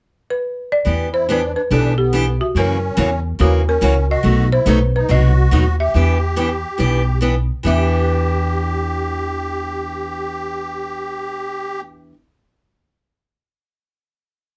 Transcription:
0.30 B4
0.72 D5
0.85 E2 E3 B3 D4 G4
1.12 E4 C5
1.28 E3 B3 D4 G4 B4
1.54 D4 B4
1.71 B1 E3 B3 D4 G4 A4
1.97 B3 G4
2.13 E3 B3 D4 G4
2.39 A3 F#4
2.55 F#2 C#3 E3 A#3 C#4 F#4 A#4
2.97 E2 C#3 E3 A#3 C#4 F#4
3.39 D#2 C#3 E3 A#3 C#4 F#4
3.68 C#4 A#4
3.81 C#2 C#3 E3 A#3 C#4 F#4
4.10 F#4 D#5
4.23 B1 B2 F#3 A3 D#4 F#4
4.51 E4 C5
4.66 B1 B2 F#3 A3 D#4 F#4 B4
4.96 D#4 B4
5.09 C2 B2 F#3 A3 D#4 F#4 D#5
5.51 D#2 B2 F#3 A3 D#4 F#4
5.80 G4 E5
5.94 E2 E3 B3 D4 G4
6.36 E3 B3 D4 G4
6.78 B1 E3 B3 D4 G4
7.21 E3 B3 D4 G4
7.63 E2 E3 B3 D4 G4 E5
7.68 G4

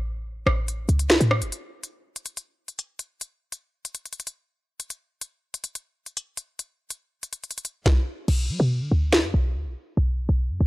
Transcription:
Already playing: A1
0.46 A1, cross-stick
0.68 closed hi-hat
0.89 C#2, closed hi-hat
0.99 closed hi-hat
1.10 finger snap, snare
1.20 A2, closed hi-hat
1.31 cross-stick
1.42 G1, closed hi-hat
1.52 closed hi-hat
1.83 closed hi-hat
2.16 closed hi-hat
2.26 closed hi-hat
2.37 closed hi-hat
2.68 closed hi-hat
2.79 closed hi-hat
2.99 closed hi-hat
3.21 closed hi-hat
3.52 closed hi-hat
3.85 closed hi-hat
3.95 closed hi-hat
4.05 closed hi-hat
4.13 closed hi-hat
4.20 closed hi-hat
4.27 closed hi-hat
4.80 closed hi-hat
4.90 closed hi-hat
5.21 closed hi-hat
5.54 closed hi-hat
5.64 closed hi-hat
5.75 closed hi-hat
6.06 closed hi-hat
6.17 closed hi-hat
6.37 closed hi-hat
6.59 closed hi-hat
6.90 closed hi-hat
7.23 closed hi-hat
7.33 closed hi-hat
7.44 closed hi-hat
7.51 closed hi-hat
7.58 closed hi-hat
7.65 closed hi-hat
7.86 kick, snare
8.28 B1, crash
8.49 F#3
8.60 B2
8.81 D3
8.91 D2
9.12 finger snap, snare
9.23 F#2
9.34 B1
9.55 D2
9.66 B1
9.97 B1
10.29 B1
10.50 F#2
10.61 B1

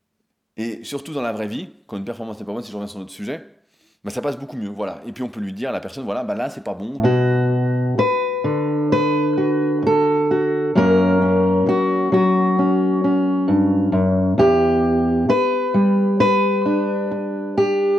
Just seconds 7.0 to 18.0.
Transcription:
7.03 B2 F#4
7.98 B4, muted steel-string acoustic guitar stroke
8.44 D3
8.92 B4
9.38 F#4
9.83 muted steel-string acoustic guitar stroke
9.87 A4
10.31 F#4
10.76 F#2 F#3 A#3 C#4 A#4
11.22 C#4
11.66 F#4, muted steel-string acoustic guitar stroke
12.12 F#3 F#4
12.59 C#4
13.04 C#4
13.48 G2
13.92 F#2
14.38 E2 G4
15.29 B4, muted steel-string acoustic guitar stroke
15.74 G3
16.20 B4
16.66 D4
17.12 muted steel-string acoustic guitar stroke
17.58 G4

